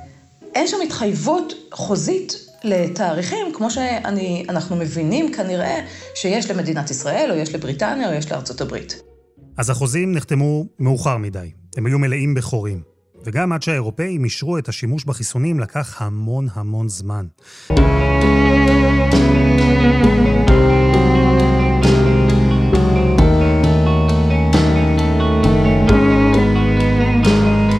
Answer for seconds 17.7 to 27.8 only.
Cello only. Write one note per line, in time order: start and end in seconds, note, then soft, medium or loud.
17.79 19.16 C#4 loud
19.15 20.51 B3 loud
20.49 21.84 C4 loud
21.86 22.82 G#3 medium
25.01 25.94 A3 loud
25.92 26.40 C#4 loud
26.38 27.26 B3 medium
27.26 27.80 G#3 medium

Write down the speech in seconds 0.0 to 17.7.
אין שם התחייבות חוזית לתאריכים, כמו שאנחנו מבינים כנראה שיש למדינת ישראל, או יש לבריטניה, או יש לארצות הברית. אז החוזים נחתמו מאוחר מדי. הם היו מלאים בחורים. וגם עד שהאירופאים אישרו את השימוש בחיסונים לקח המון המון זמן.